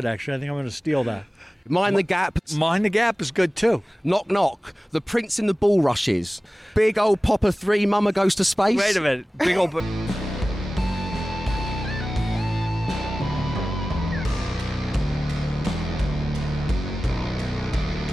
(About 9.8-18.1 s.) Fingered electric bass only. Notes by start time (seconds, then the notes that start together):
Already playing: A1
10.07 B0
10.42 D1
10.77 F#1
11.12 E1
11.47 B0
12.16 A1
12.87 B0
13.21 D1
13.56 F#1
13.90 E1
14.25 B0
14.95 D1
15.65 E1
16.00 D1
16.69 F#1
17.04 B0
17.74 D1